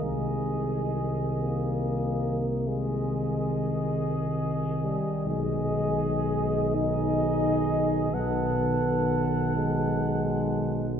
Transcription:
X:1
M:12/8
L:1/8
Q:3/8=44
K:Ablyd
V:1 name="Cornet"
e4- e z e6 | e3 e3 ^f4- f z |]
V:2 name="Flugelhorn"
A4- A z A6 | A3 A3 =A4- A z |]
V:3 name="Euphonium" clef=bass
A,2 z B,3 A,4 z G, | A,3 E3 =B,3 A,3 |]
V:4 name="Trombone" clef=bass
E,4- E, z E,6 | E,3 E,3 ^D,4- D, z |]
V:5 name="Tuba" clef=bass
C,,8- C,,3 z | _C,,6 =B,,,6 |]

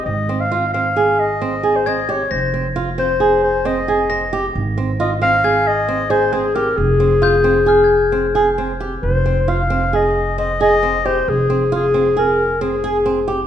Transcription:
X:1
M:5/4
L:1/16
Q:1/4=134
K:Fm
V:1 name="Glockenspiel"
z16 a'4 | b'12 z4 b'4- | b'2 z6 a'12 | z4 g'4 f' a'8- a'3- |
a' z16 z3 | z16 z4 |]
V:2 name="Clarinet"
e3 f3 f4 e4- e c e2 d2 | c2 z4 c4 c2 e6 z2 | z4 e2 f4 e4 c2 A2 B2 | A16 z4 |
c4 f4 e4 e2 e4 c2 | A4 A4 B4 A6 z2 |]
V:3 name="Nylon-string guitar"
z2 C2 F2 C2 A4 C2 A2 C2 G2 | z2 C2 F2 C2 A4 C2 A2 C2 G2 | z2 C2 F2 C2 A4 C2 A2 C2 G2 | z2 C2 F2 C2 A4 C2 A2 C2 G2 |
z2 C2 F2 C2 A4 C2 A2 C2 G2 | z2 C2 F2 C2 A4 C2 A2 C2 G2 |]
V:4 name="Upright bass" clef=bass
A,,,16- A,,,4 | F,,,16- F,,,4 | A,,,16- A,,,4 | F,,,16- F,,,4 |
F,,,16- F,,,4 | F,,,16- F,,,4 |]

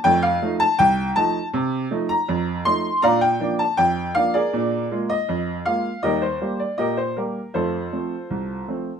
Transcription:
X:1
M:2/4
L:1/16
Q:1/4=80
K:Bb
V:1 name="Upright piano"
g f2 a g2 a2 | z3 b3 c'2 | [dfb] g2 a g2 f [_ABd]- | [_ABd]3 e3 f2 |
[GBe] c2 d [GBe] c B2 | [FAc]8 |]
V:2 name="Upright piano"
[F,,A,]2 [F,A,E]2 C,,2 [F,A,E]2 | C,2 [F,A,E]2 F,,2 [F,A,E]2 | [B,,D]2 [F,B,D]2 F,,2 [F,B,D]2 | [B,,D]2 [_A,B,F]2 F,,2 [A,B,F]2 |
[E,,G,]2 [G,B,G]2 B,,2 [G,B,G]2 | [F,,A,]2 [F,A,C]2 C,,2 [F,A,C]2 |]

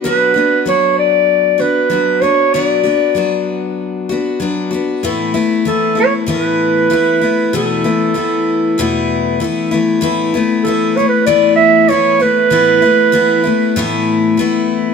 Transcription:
X:1
M:4/4
L:1/16
Q:1/4=96
K:Amix
V:1 name="Clarinet"
B4 c2 d4 B4 c2 | d6 z8 z2 | z4 A2 c2 B8 | A12 z4 |
z4 A2 c B d2 e2 c2 B2- | B8- B2 z6 |]
V:2 name="Steel-string acoustic guitar"
[B,,F,B,DF]2 [B,DF]2 [F,B,DF]6 [B,DF]2 [F,B,DF]2 [B,DF]2 | [B,,F,B,DF]2 [B,DF]2 [F,B,DF]6 [B,DF]2 [F,B,DF]2 [B,DF]2 | [A,,E,A,B,E]2 [A,B,E]2 [E,A,B,E]2 [A,B,E]2 [A,,E,A,B,E]4 [E,A,B,E]2 [A,B,E]2 | [E,,B,,E,A,B,E]2 [E,A,B,E]2 [E,A,B,E]4 [E,,B,,E,A,B,E]4 [E,A,B,E]2 [E,A,B,E]2 |
[A,,E,A,B,E]2 [A,B,E]2 [E,A,B,E]2 [A,B,E]2 [A,,E,A,B,E]4 [E,A,B,E]2 [A,B,E]2 | [A,,E,A,B,E]2 [A,B,E]2 [E,A,B,E]2 [A,B,E]2 [A,,E,A,B,E]4 [E,A,B,E]4 |]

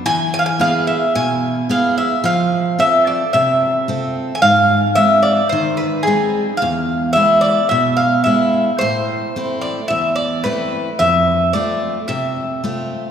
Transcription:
X:1
M:4/4
L:1/16
Q:1/4=110
K:none
V:1 name="Bouzouki"
^g2 g/2 f/2 g f2 e2 g4 f2 e2 | f4 e2 d2 e6 z3/2 ^g/2 | f4 e2 d2 ^B2 =B2 ^G3 z | f4 e2 d2 e2 f2 e3 z |
c6 d2 e2 d2 B4 | e4 d4 e6 z2 |]
V:2 name="Steel-string acoustic guitar"
E,4 [B,E^G]4 B,,4 [B,EG]4 | F,4 [CFA]4 C,4 [CFA]4 | ^G,,4 [^G,^B,^D]4 ^D,4 [G,B,D]4 | E,,4 [^G,B,E]4 B,,4 [G,B,E]4 |
A,,4 [A,CE]4 E,,4 [A,CE]4 | F,,4 [A,CF]4 C,4 [A,CF]4 |]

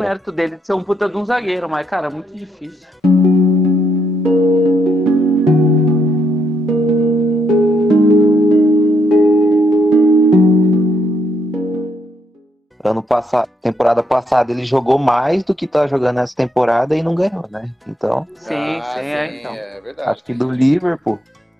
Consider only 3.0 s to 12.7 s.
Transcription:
X:1
M:6/8
L:1/16
Q:3/8=49
K:F#
V:1 name="Steel tongue drum"
C F2 C2 z A2 C F A,2 | F2 A,2 z2 A A,2 z G2 | D G2 D2 z G2 D G A,2 | F2 A,2 z2 A A,2 z G2 |]
V:2 name="Steel tongue drum"
F,6 C4 C z | D,6 A,4 A, z | G,6 D4 D z | F,6 C4 C z |]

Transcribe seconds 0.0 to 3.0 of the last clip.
mérito dele de ser um puta de um zagueiro, mas, cara, é muito difícil.